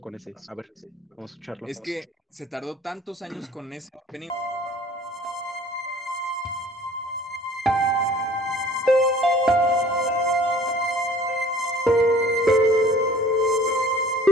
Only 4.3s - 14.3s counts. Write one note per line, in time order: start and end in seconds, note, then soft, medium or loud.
4.30 6.41 F5 medium
4.30 14.31 C6 medium
7.66 9.52 G5 medium
8.88 11.05 C5 medium
9.23 11.38 F5 soft
9.48 11.95 F5 medium
11.86 12.49 A#4 medium
12.47 14.31 A4 medium
12.47 14.31 C5 medium
14.27 14.31 G4 soft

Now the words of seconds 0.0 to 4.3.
con ese. A ver, vamos a escucharlo. Es que se tardó tantos años con ese opening,